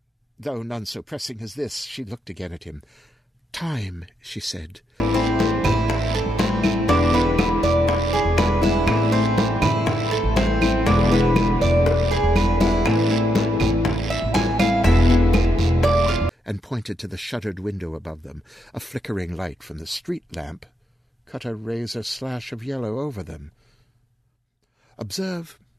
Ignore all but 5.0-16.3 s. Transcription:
Already playing: A1 E3 A3 C4 E4
5.14 A3 C4 E4, high conga
5.39 E3 A3 C4 E4, high bongo, high conga, short guiro
5.64 A1 E4, high conga, low conga, short guiro, claves
5.88 muted nylon-string guitar stroke, high bongo, high conga, long guiro
6.14 A4, high conga
6.26 A1
6.38 E3 A3 C4 E4, high bongo, low bongo, high conga, short guiro
6.63 A3 C4 E4, high conga, short guiro, claves
6.88 E1 B2 D3 G#3 B3 D4 E4, high bongo, high conga, long guiro
7.13 D3 G#3 B3 E4 B4, high bongo, high conga
7.38 D3 G#3 B3 E4, high bongo, high conga, short guiro, claves
7.63 E1 D5, short guiro
7.87 muted nylon-string guitar stroke, high bongo, high conga, long guiro
8.13 G#4, high bongo, high conga
8.25 E1
8.37 D3 G#3 B3 E4 B4, high bongo, low bongo, high conga, short guiro, claves
8.62 D3 G#3 B3 E4, high bongo, high conga, short guiro
8.87 A1 E3 A3 C4 E4, high bongo, high conga, long guiro, claves
9.11 A3 C4 E4, high conga
9.36 E3 A3 C4 E4, high bongo, high conga, short guiro
9.62 A1 E4, high conga, low conga, short guiro, claves
9.86 muted nylon-string guitar stroke, high bongo, high conga, low conga, long guiro
10.11 A4, high conga
10.23 A1
10.36 E3 A3 C4 E4, high bongo, low bongo, high conga, short guiro
10.61 A3 C4 E4, high conga, short guiro, claves
10.86 E1 B2 D3 G#3 B3 D4 E4, high bongo, high conga, long guiro
11.11 D3 G#3 B3 E4 B4, high bongo, high conga
11.36 D3 G#3 B3 E4, high bongo, high conga, short guiro, claves
11.61 E1 D5, short guiro
11.86 muted nylon-string guitar stroke, high bongo, high conga, long guiro
12.11 G#4, high conga
12.23 E1
12.35 D3 G#3 B3 E4 B4, high conga, short guiro, claves
12.60 D3 G#3 B3 E4, low bongo, high conga, short guiro
12.85 A1 E3 A3 C4 E4, high bongo, high conga, long guiro, claves
13.11 A3 C4 E4, high conga
13.35 E3 A3 C4 E4, high bongo, high conga, short guiro
13.60 A1, high conga, low conga, short guiro, claves
13.85 muted nylon-string guitar stroke, high bongo, high conga, low conga, long guiro
14.10 E5, high conga
14.22 A1
14.34 E3 A3 C4 E4 G#5, high bongo, low bongo, high conga, short guiro
14.59 A3 C4 E4 F5, high conga, short guiro, claves
14.84 E1 B2 D3 G#3 B3 E4 E5, high bongo, high conga, long guiro
15.09 D3 G#3 B3 E4, high bongo, high conga
15.33 D3 G#3 B3 E4, high bongo, high conga, short guiro, claves
15.58 E1, high bongo, high conga, short guiro
15.83 D5, muted nylon-string guitar stroke, high bongo, high conga, long guiro
16.08 F4, high bongo, high conga
16.21 E1

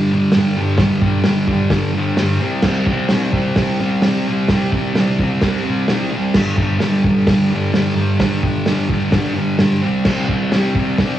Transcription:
Already playing: G2 D3 G3
0.11 D3 G3
0.16 G2
0.32 G2, snare, open hi-hat
0.37 D3 G3
0.56 G3
0.61 D3
0.78 G2 D3, kick, snare, open hi-hat
0.84 G3
1.02 G3, kick
1.06 D3
1.24 G2 D3, snare, open hi-hat
1.29 G3
1.47 G3, kick
1.52 D3
1.70 G2 D3, kick, snare, open hi-hat
1.75 G3
1.93 D3 G3
1.98 G2
2.17 G2 D3, snare, open hi-hat
2.22 G3
2.40 G3 C4
2.45 C3
2.62 C3 G3, kick, snare, crash
2.68 C4
2.87 C4, kick
2.92 G3
3.09 C3, snare, open hi-hat
3.13 G3 C4
3.32 C4, kick
3.38 G3
3.56 C3 G3, kick, snare, open hi-hat
3.62 C4
3.80 G3 C4
3.85 C3
4.02 C3 G3, snare, open hi-hat
4.07 C4
4.27 C4
4.32 G3
4.48 C3, kick, snare, open hi-hat
4.53 G3 C4
4.72 C4, kick
4.77 G3
4.94 C3 G3, snare, open hi-hat
5.00 C4
5.19 C4, kick
5.24 G3
5.41 C3, kick, snare, open hi-hat
5.46 G3 C4
5.64 G3 C4
5.70 C3
5.88 C3 G3, snare, open hi-hat
5.94 C4
6.11 C4
6.17 G3
6.34 G2 D3, kick, snare, crash
6.39 G3
6.57 G3, kick
6.62 D3
6.80 G2 D3, snare, open hi-hat
6.85 G3
7.04 G3, kick
7.09 D3
7.27 G2, kick, snare, open hi-hat
7.31 D3 G3
7.51 D3 G3
7.55 G2
7.73 G2 D3, snare, open hi-hat
7.77 G3
7.96 G3
8.01 D3
8.20 G2 D3, kick, snare, open hi-hat
8.26 G3
8.43 G3, kick
8.49 D3
8.66 G2 D3, snare, open hi-hat
8.71 G3
8.90 G3, kick
8.94 D3
9.11 G2 D3, kick, snare, open hi-hat
9.17 G3
9.34 D3 G3
9.39 G2
9.58 G2 D3, snare, open hi-hat
9.64 G3
9.82 G3 C4
9.87 C3
10.05 C3 G3, kick, snare, crash
10.10 C4
10.29 C4, kick
10.34 G3
10.52 C3 G3, snare, open hi-hat
10.57 C4
10.74 C4, kick
10.80 G3
10.98 C3 G3, kick, snare, open hi-hat
11.04 C4

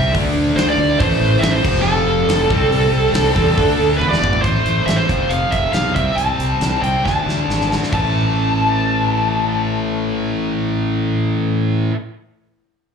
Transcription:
Already playing: C2 C3 G3 C4 E5
0.12 D2 D3 A3 D4, kick, open hi-hat
0.35 D2
0.56 D2 C5, snare, open hi-hat
0.69 D5
0.78 D2 D3 A3 D4
0.98 A1 A2 E3 A3 C5, kick, open hi-hat
1.20 A1
1.39 A1 E5, open hi-hat
1.44 snare
1.51 C5
1.62 F1 F2 C3 F3, kick, crash
1.82 F1 A4
2.05 F1
2.27 F1 F2 C3 F3, snare, open hi-hat
2.48 C2 C3 G3 C4, kick
2.70 C2, open hi-hat
2.92 C2
3.13 C2 C3 G3 C4, snare, open hi-hat
3.35 E2 C3 G3 C4, kick
3.57 D2 D3 A3 D4, kick, open hi-hat
3.78 D2
3.97 E1 E2 B4
4.01 B2 E3, high tom
4.09 D5
4.13 snare
4.22 G#1, mid tom
4.33 floor tom
4.42 A1 A2 E3 A3 C5, kick, closed hi-hat
4.65 A1, closed hi-hat
4.86 A1 E5, snare, closed hi-hat
4.96 C5
5.08 F1 F2 C3 F3, kick, closed hi-hat
5.29 F1 F5, closed hi-hat
5.52 F1 E5, kick, closed hi-hat
5.73 B1 F5, snare, closed hi-hat
5.95 C2 C3 G3 C4 E5, kick, closed hi-hat
6.16 C2 A5, closed hi-hat
6.39 C2, closed hi-hat
6.60 C2, snare, closed hi-hat
6.81 C2 C3 G3 C4 G5, closed hi-hat
7.05 D2 D3 A3 D4 A5, kick, snare
7.26 D2, snare
7.48 G#1, snare
7.61 snare
7.72 snare
7.83 snare
7.91 A1 A2 E3 A5, kick, crash
7.95 A3

